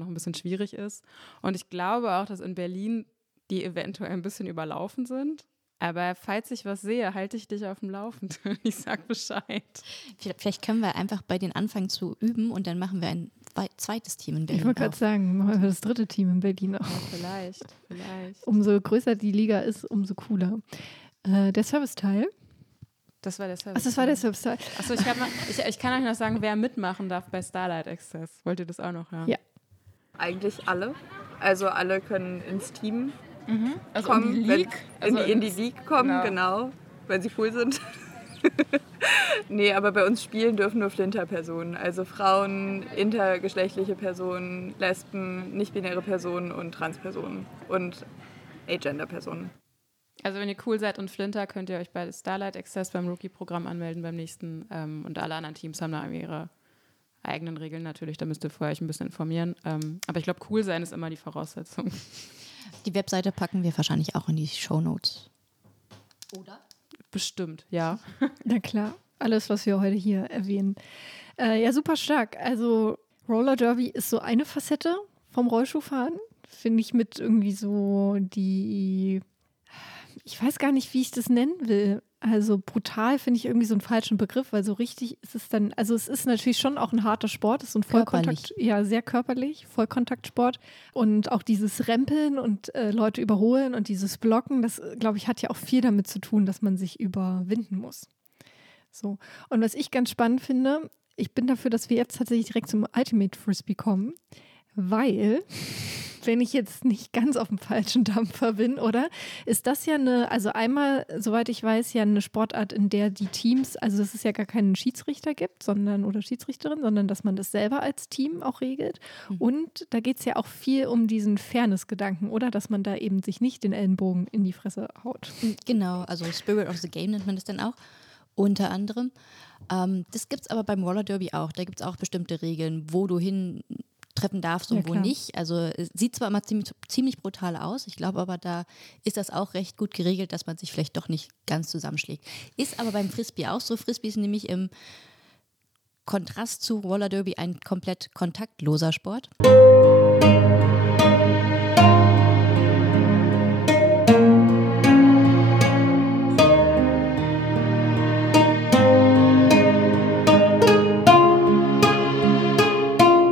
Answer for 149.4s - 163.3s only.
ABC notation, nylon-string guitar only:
X:1
M:3/4
L:1/8
Q:1/4=78
K:Ab
V:1 name="Nylon-string guitar" clef=bass
A,, E, A,, E, A,,2 | A,, E, F, A, F,2 | B,, F, B,, F, B,,2 | E, C E, B, E, B, |
A,, E, A, E, A,2 | D, A, D, A, D,2 |]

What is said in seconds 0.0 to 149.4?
noch ein bisschen schwierig ist. Und ich glaube auch, dass in Berlin die eventuell ein bisschen überlaufen sind. Aber falls ich was sehe, halte ich dich auf dem Laufenden. Ich sag Bescheid. Vielleicht können wir einfach bei den anfangen zu üben und dann machen wir ein zweites Team in Berlin. Ich wollte gerade sagen, machen wir das dritte Team in Berlin auch. Ja, vielleicht, vielleicht. Umso größer die Liga ist, umso cooler. Äh, der Serviceteil. Das war der Service. Ach, das war der Serviceteil. Achso, ich, ich, ich kann euch noch sagen, wer mitmachen darf bei Starlight Access. Wollt ihr das auch noch hören? Ja. Eigentlich alle. Also alle können ins Team mhm. also kommen, in die League, wenn, also in die League kommen, genau. genau, wenn sie cool sind. nee, aber bei uns spielen dürfen nur Flinter-Personen. Also Frauen, intergeschlechtliche Personen, Lesben, nicht-binäre Personen und Transpersonen. Und Agender-Personen. Also wenn ihr cool seid und Flinter, könnt ihr euch bei Starlight Access beim Rookie-Programm anmelden beim nächsten. Ähm, und alle anderen Teams haben da ihre eigenen Regeln natürlich. Da müsst ihr vorher euch ein bisschen informieren. Ähm, aber ich glaube, cool sein ist immer die Voraussetzung. Die Webseite packen wir wahrscheinlich auch in die Show Notes. Oder? Bestimmt, ja. Na klar, alles, was wir heute hier erwähnen. Äh, ja, super stark. Also Roller Derby ist so eine Facette vom Rollschuhfahren. Finde ich mit irgendwie so die ich weiß gar nicht, wie ich das nennen will. Also brutal finde ich irgendwie so einen falschen Begriff, weil so richtig ist es dann, also es ist natürlich schon auch ein harter Sport, es ist so ein Vollkontakt, körperlich. ja, sehr körperlich, Vollkontaktsport und auch dieses Rempeln und äh, Leute überholen und dieses Blocken, das glaube ich hat ja auch viel damit zu tun, dass man sich überwinden muss. So. Und was ich ganz spannend finde, ich bin dafür, dass wir jetzt tatsächlich direkt zum Ultimate Frisbee kommen, weil wenn ich jetzt nicht ganz auf dem falschen Dampfer bin, oder? Ist das ja eine, also einmal, soweit ich weiß, ja eine Sportart, in der die Teams, also dass es ja gar keinen Schiedsrichter gibt, sondern oder Schiedsrichterin, sondern dass man das selber als Team auch regelt. Mhm. Und da geht es ja auch viel um diesen Fairness-Gedanken, oder? Dass man da eben sich nicht den Ellenbogen in die Fresse haut. Genau, also Spirit of the Game nennt man das dann auch unter anderem. Ähm, das gibt es aber beim Roller Derby auch. Da gibt es auch bestimmte Regeln, wo du hin treffen darfst und ja, wo nicht. Also sieht zwar immer ziemlich, ziemlich brutal aus, ich glaube aber, da ist das auch recht gut geregelt, dass man sich vielleicht doch nicht ganz zusammenschlägt. Ist aber beim Frisbee auch so. Frisbee ist nämlich im Kontrast zu Roller Derby ein komplett kontaktloser Sport.